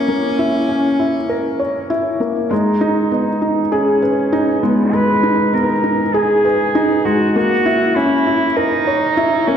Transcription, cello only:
0.00 1.91 C#4 medium
2.51 3.08 D#4 medium
3.12 3.74 D#4 medium
3.72 4.62 C#4 medium
4.63 4.94 B3 medium
4.93 5.55 B4 loud
5.54 6.08 A#4 medium
6.08 6.16 A#4 medium
6.14 7.06 G#4 loud
7.05 7.35 F#4 medium
7.35 7.97 F#4 loud
7.96 8.58 E4 medium
8.56 9.48 D#4 loud
9.47 9.56 C#4 medium

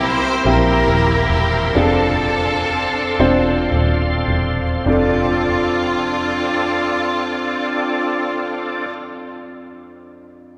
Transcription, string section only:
0.00 0.41 E4 medium
0.00 0.41 G4 medium
0.04 0.45 C5 medium
0.47 1.72 E4 medium
0.47 1.72 G4 medium
0.47 1.28 A#4 medium
1.31 1.72 A#4 medium
1.75 3.69 C4 medium
1.75 3.69 D4 medium
1.75 3.73 A4 medium
4.90 8.88 F4 medium

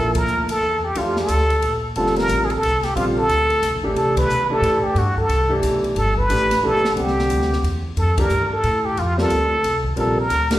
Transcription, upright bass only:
0.00 0.27 A#1 medium
0.28 0.61 D2 medium
0.62 0.94 E2 medium
0.95 1.28 F2 medium
1.29 1.61 D2 medium
1.63 1.95 A#1 medium
1.96 2.28 F1 medium
2.29 2.61 A1 medium
2.62 2.95 C2 medium
2.96 3.28 A#1 medium
3.29 3.62 D2 medium
3.62 3.73 C2 medium
3.73 3.84 A#1 soft
3.84 3.94 A1 medium
3.95 4.28 C3 medium
4.28 4.61 B2 medium
4.62 4.81 A2 medium
4.82 muted upright bass stroke soft
4.95 5.28 G2 medium
5.28 5.61 C2 medium
5.62 5.95 B1 medium
5.96 6.28 G1 medium
6.29 6.62 A1 medium
6.63 6.95 B1 medium
6.96 7.29 C2 medium
7.30 7.62 D2 medium
7.63 7.95 E2 medium
7.97 8.29 F2 medium
8.30 8.62 G2 medium
8.64 8.96 A2 medium
8.97 9.29 F2 medium
9.30 9.63 D2 medium
9.63 9.96 C2 medium
9.97 10.29 A#1 medium
10.30 10.59 D2 medium

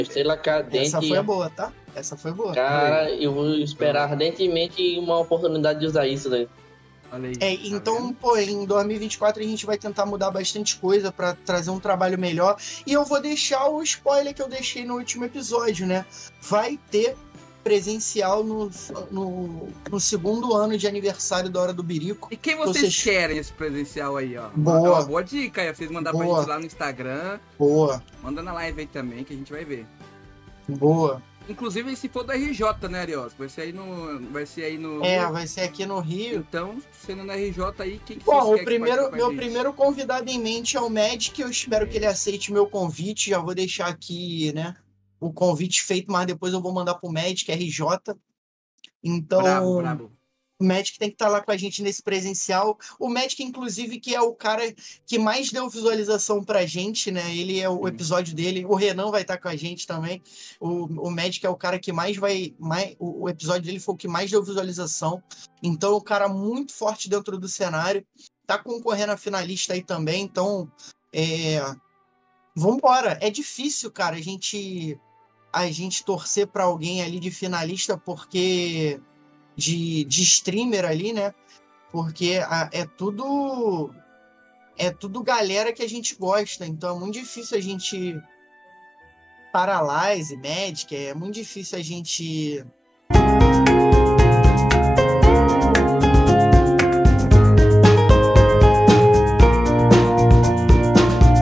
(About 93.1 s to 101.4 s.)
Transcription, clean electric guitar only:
93.15 93.41 G#4 medium
93.41 93.66 A#4 medium
93.67 94.18 G#4 medium
94.19 94.98 G#4 medium
94.98 95.23 C5 loud
95.23 95.77 A#4 loud
95.77 95.97 G#4 loud
96.03 96.29 G#4 medium
96.29 97.02 F4 medium
97.85 97.97 G#4 medium
97.97 98.10 A#4 medium
98.10 98.35 C5 loud
98.36 98.62 C5 loud
98.63 99.42 G#4 medium
99.43 100.41 A#4 medium

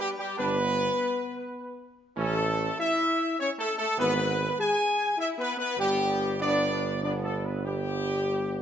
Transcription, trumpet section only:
0.00 0.09 G4 loud
0.18 0.38 G4 loud
0.38 1.83 B4 loud
2.19 2.76 A4 loud
2.80 3.35 E5 loud
3.40 3.49 C#5 loud
3.59 3.76 A4 loud
3.78 3.96 A4 loud
3.99 4.56 B4 loud
4.60 5.15 G#5 loud
5.20 5.28 E5 loud
5.40 5.58 B4 loud
5.59 5.77 B4 loud
5.79 6.37 G4 loud
6.41 6.99 D5 loud
7.03 7.12 D5 loud
7.24 7.43 A4 loud
7.45 7.66 B4 medium
7.65 8.62 G4 loud

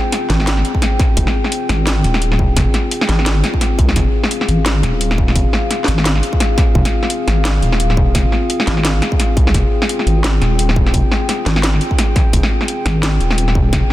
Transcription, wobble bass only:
0.30 0.64 G#1 loud
1.17 1.26 F1 loud
1.70 2.03 G#1 loud
2.04 2.56 D#1 loud
2.56 2.66 F1 loud
3.09 3.43 G#1 loud
3.79 3.95 C2 loud
3.96 4.05 F1 loud
4.48 4.82 G#1 loud
4.83 5.35 D#1 loud
5.36 5.45 F1 loud
5.88 6.22 G#1 medium
6.75 6.84 F1 loud
7.27 7.61 G#1 medium
7.62 8.14 D#1 loud
8.15 8.24 F1 loud
8.67 9.01 G#1 loud
9.37 9.53 C2 loud
9.54 9.63 F1 loud
10.06 10.40 G#1 medium
10.41 10.93 D#1 loud
10.94 11.03 F1 loud
11.46 11.80 G#1 loud
12.33 12.42 F1 loud
12.86 13.19 G#1 loud
13.21 13.72 D#1 loud
13.73 13.82 F1 loud

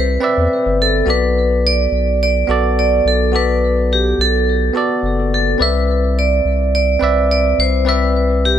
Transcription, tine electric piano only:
0.00 0.19 C4 medium
0.00 0.19 B4 medium
0.00 0.20 D5 medium
0.00 0.21 E5 medium
0.21 1.04 C4 medium
0.21 1.04 B4 medium
0.21 1.05 D5 medium
0.21 1.05 E5 medium
1.06 2.45 B3 medium
1.06 2.46 F#4 medium
1.06 2.46 A4 medium
1.06 2.47 D5 medium
2.47 3.30 B3 medium
2.47 3.31 F#4 medium
2.47 3.31 A4 medium
2.47 3.32 D5 loud
3.32 4.72 B3 medium
3.32 4.72 F#4 medium
3.32 4.73 A4 medium
3.32 4.73 D5 medium
4.73 5.56 B3 medium
4.73 5.57 F#4 medium
4.73 5.58 A4 medium
4.73 5.58 D5 medium
5.58 6.98 C4 medium
5.58 6.98 B4 medium
5.58 6.99 D5 medium
5.58 7.00 E5 medium
7.00 7.83 C4 medium
7.00 7.83 B4 medium
7.00 7.84 D5 medium
7.00 7.85 E5 medium
7.85 8.58 C4 medium
7.85 8.58 B4 medium
7.85 8.58 D5 medium
7.85 8.58 E5 medium

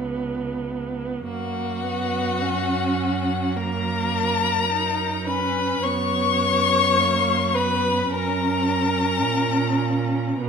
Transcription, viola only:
0.00 1.24 B3 medium
1.26 1.85 A#3 medium
1.84 2.43 B3 medium
2.41 3.58 C#4 soft
3.56 4.69 A#3 medium
4.70 5.28 D#4 medium
5.26 5.86 C#4 medium
5.84 6.98 B3 medium
6.97 7.55 A#3 medium
7.54 8.10 B3 medium
8.10 10.37 C#4 medium
10.41 10.49 B3 medium

